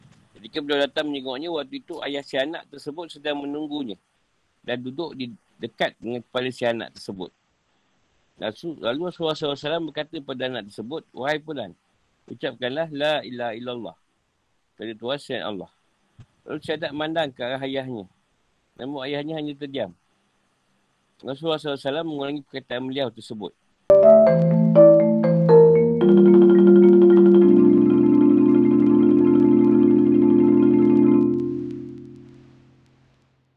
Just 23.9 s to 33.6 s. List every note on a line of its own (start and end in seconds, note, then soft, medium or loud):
23.90 25.44 F2 soft
23.90 24.00 D5 medium
24.03 24.40 A3 soft
24.03 24.25 E5 medium
24.27 24.64 E3 medium
24.27 24.72 C5 medium
24.51 24.89 A3 soft
24.75 25.14 E4 soft
24.75 25.22 D5 medium
25.00 25.39 A3 soft
25.23 25.48 E3 soft
25.23 25.47 C5 medium
25.49 27.39 F2 medium
25.49 25.98 A#4 medium
25.75 26.16 A#3 soft
26.01 26.43 G3 soft
26.01 26.09 F4 medium
26.09 26.17 F4 medium
26.17 26.26 F4 medium
26.26 26.71 A#3 soft
26.26 26.34 F4 medium
26.34 26.42 F4 medium
26.42 26.50 F4 medium
26.50 26.59 F4 medium
26.55 27.00 G3 soft
26.55 26.67 F4 medium
26.67 26.76 F4 medium
26.76 26.84 F4 medium
26.83 27.31 A#3 soft
26.83 26.93 F4 medium
26.93 27.02 F4 medium
27.02 27.10 F4 medium
27.10 27.43 G3 soft
27.10 27.17 F4 medium
27.17 27.26 F4 medium
27.26 27.35 F4 medium
27.35 27.39 F4 medium
27.41 27.52 F2 soft
27.41 27.51 C3 soft
27.41 27.51 A3 soft
27.41 27.50 C4 soft
27.41 27.51 D4 soft
27.41 27.48 F4 soft
27.48 27.63 F2 soft
27.48 27.59 C3 soft
27.48 27.59 A3 soft
27.48 27.58 C4 soft
27.48 27.60 D4 soft
27.48 27.57 F4 soft
27.57 27.68 C3 soft
27.57 27.70 A3 soft
27.57 27.67 C4 soft
27.57 27.68 D4 soft
27.57 27.65 F4 soft
27.63 27.74 F2 soft
27.63 27.75 C4 soft
27.63 27.73 F4 soft
27.68 27.77 C3 soft
27.68 27.78 A3 soft
27.68 27.77 D4 soft
27.73 27.84 F2 soft
27.73 27.87 C3 soft
27.73 27.82 C4 soft
27.73 27.82 F4 soft
27.77 27.86 A3 soft
27.77 27.86 D4 soft
27.82 27.94 F2 soft
27.82 27.90 C4 soft
27.82 27.90 F4 soft
27.86 27.95 C3 soft
27.86 27.94 A3 soft
27.86 27.93 D4 soft
27.90 28.03 F2 soft
27.90 27.98 C4 soft
27.90 28.01 D4 soft
27.90 27.98 F4 soft
27.94 28.04 C3 soft
27.94 28.04 A3 soft
27.94 28.06 F4 soft
27.98 28.06 C4 soft
27.98 28.09 D4 soft
28.03 28.13 F2 soft
28.03 28.12 C3 soft
28.03 28.13 A3 soft
28.03 28.14 C4 soft
28.03 28.14 F4 soft
28.09 28.21 F2 soft
28.09 28.22 C3 soft
28.09 28.22 A3 soft
28.09 28.17 D4 soft
28.14 28.23 C4 soft
28.14 28.26 D4 soft
28.14 28.21 F4 soft
28.21 28.32 F2 soft
28.21 28.31 C3 soft
28.21 28.30 A3 soft
28.21 28.30 C4 soft
28.21 28.30 F4 soft
28.26 28.34 D4 soft
28.26 28.37 F4 soft
28.30 28.42 F2 soft
28.30 28.40 C3 soft
28.30 28.39 A3 soft
28.30 28.38 C4 soft
28.34 28.41 D4 soft
28.34 28.46 F4 soft
28.38 28.52 F2 soft
28.38 28.49 C3 soft
28.38 28.49 A3 soft
28.38 28.46 C4 soft
28.38 28.49 D4 soft
28.46 28.57 C3 soft
28.46 28.56 A3 soft
28.46 28.54 C4 soft
28.46 28.57 D4 soft
28.46 28.55 F4 soft
28.52 28.62 F2 soft
28.52 28.63 C4 soft
28.52 28.64 F4 soft
28.56 28.66 C3 soft
28.56 28.65 A3 soft
28.56 28.66 D4 soft
28.62 28.72 F2 soft
28.62 28.73 A3 soft
28.62 28.71 C4 soft
28.62 28.71 F4 soft
28.66 28.74 C3 soft
28.66 28.74 D4 soft
28.71 28.82 F2 soft
28.71 28.83 C3 soft
28.71 28.82 A3 soft
28.71 28.78 C4 soft
28.71 28.81 D4 soft
28.71 28.80 F4 soft
28.78 28.91 F2 soft
28.78 28.87 C4 soft
28.78 28.90 D4 soft
28.78 28.87 F4 soft
28.82 28.91 C3 soft
28.82 28.91 A3 soft
28.87 28.94 C4 soft
28.87 28.99 D4 soft
28.87 28.95 F4 soft
28.91 29.01 F2 soft
28.91 29.00 C3 soft
28.91 29.00 A3 soft
28.91 29.01 C4 soft
28.95 29.07 D4 soft
28.95 29.03 F4 soft
29.00 29.11 F2 soft
29.00 29.09 C3 soft
29.00 29.09 A3 soft
29.00 29.09 C4 soft
29.00 29.11 F4 soft
29.07 29.17 C3 soft
29.07 29.18 A3 soft
29.07 29.17 C4 soft
29.07 29.15 D4 soft
29.11 29.21 F2 soft
29.11 29.19 F4 soft
29.15 29.25 C3 soft
29.15 29.27 A3 soft
29.15 29.25 C4 soft
29.15 29.24 D4 soft
29.19 29.31 F2 soft
29.19 29.27 F4 soft
29.24 29.35 C3 soft
29.24 29.36 A3 soft
29.24 29.34 C4 soft
29.24 29.33 D4 soft
29.24 29.35 F4 soft
29.31 29.41 F2 soft
29.31 29.43 C3 soft
29.31 29.41 C4 soft
29.31 29.42 D4 soft
29.35 29.45 A3 soft
29.35 29.43 F4 soft
29.41 29.52 F2 soft
29.41 29.52 C3 soft
29.41 29.49 C4 soft
29.41 29.49 D4 soft
29.41 29.51 F4 soft
29.45 29.53 A3 soft
29.45 29.57 C4 soft
29.45 29.57 D4 soft
29.51 29.62 F2 soft
29.51 29.61 C3 soft
29.51 29.61 A3 soft
29.51 29.59 F4 soft
29.57 29.64 C4 soft
29.57 29.65 D4 soft
29.57 29.67 F4 soft
29.61 29.72 F2 soft
29.61 29.72 C3 soft
29.61 29.70 A3 soft
29.61 29.72 C4 soft
29.61 29.73 D4 soft
29.67 29.79 A3 soft
29.67 29.75 F4 soft
29.72 29.82 F2 soft
29.72 29.81 C3 soft
29.72 29.80 C4 soft
29.72 29.81 D4 soft
29.72 29.83 F4 soft
29.79 29.91 F2 soft
29.79 29.90 C3 soft
29.79 29.88 A3 soft
29.79 29.88 C4 soft
29.79 29.91 D4 soft
29.83 29.91 F4 soft
29.88 30.01 F2 soft
29.88 29.98 C3 soft
29.88 29.97 A3 soft
29.88 29.96 C4 soft
29.88 29.98 D4 soft
29.88 29.99 F4 soft
29.96 30.07 C3 soft
29.96 30.06 A3 soft
29.96 30.04 C4 soft
29.96 30.07 D4 soft
29.96 30.07 F4 soft
30.01 30.11 F2 soft
30.01 30.12 C4 soft
30.06 30.16 C3 soft
30.06 30.14 A3 soft
30.06 30.15 D4 soft
30.06 30.15 F4 soft
30.11 30.22 F2 soft
30.11 30.23 A3 soft
30.11 30.20 C4 soft
30.11 30.22 F4 soft
30.15 30.25 C3 soft
30.15 30.23 D4 soft
30.20 30.33 F2 soft
30.20 30.31 A3 soft
30.20 30.28 C4 soft
30.20 30.31 D4 soft
30.20 30.30 F4 soft
30.25 30.35 C3 soft
30.25 30.37 C4 soft
30.30 30.42 F2 soft
30.30 30.40 A3 soft
30.30 30.40 D4 soft
30.30 30.39 F4 soft
30.35 30.43 C3 soft
30.35 30.44 C4 soft
30.35 30.47 F4 soft
30.40 30.52 F2 soft
30.40 30.53 C3 soft
30.40 30.48 A3 soft
30.40 30.48 D4 soft
30.44 30.57 A3 soft
30.44 30.52 C4 soft
30.44 30.55 F4 soft
30.48 30.63 F2 soft
30.48 30.60 C4 soft
30.48 30.57 D4 soft
30.53 30.62 C3 soft
30.53 30.63 F4 soft
30.57 30.66 A3 soft
30.57 30.67 C4 soft
30.57 30.65 D4 soft
30.62 30.73 F2 soft
30.62 30.71 C3 soft
30.62 30.74 A3 soft
30.62 30.73 D4 soft
30.62 30.71 F4 soft
30.67 30.79 C3 soft
30.67 30.74 C4 soft
30.71 30.82 F2 soft
30.71 30.82 A3 soft
30.71 30.82 C4 soft
30.71 30.82 D4 soft
30.71 30.79 F4 soft
30.79 30.92 F2 soft
30.79 30.88 C3 soft
30.79 30.90 A3 soft
30.79 30.90 C4 soft
30.79 30.90 D4 soft
30.79 30.88 F4 soft
30.88 30.96 C3 soft
30.88 30.99 A3 soft
30.88 30.98 C4 soft
30.88 30.98 D4 soft
30.88 30.96 F4 soft
30.92 31.03 F2 soft
30.92 31.05 C3 soft
30.92 31.03 F4 soft
30.98 31.08 A3 soft
30.98 31.06 C4 soft
30.98 31.07 D4 soft
31.03 31.18 F2 soft
31.03 31.13 C3 soft
31.03 31.14 C4 soft
31.03 31.14 D4 soft
31.03 31.12 F4 soft
31.08 31.18 A3 soft
31.08 31.18 F4 soft
31.13 31.18 C3 soft
31.13 31.18 C4 soft
31.13 31.18 D4 soft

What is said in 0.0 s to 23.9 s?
Ketika beliau datang menjenguknya, waktu itu ayah si anak tersebut sedang menunggunya. Dan duduk di dekat dengan kepala si anak tersebut. Lalu Rasulullah SAW berkata kepada anak tersebut, Wahai pulan, ucapkanlah La ilaha illallah. Pada Tuhan Sayyid Allah. Lalu syahadat mandang ke arah ayahnya. Namun ayahnya hanya terdiam. Rasulullah SAW mengulangi perkataan beliau tersebut.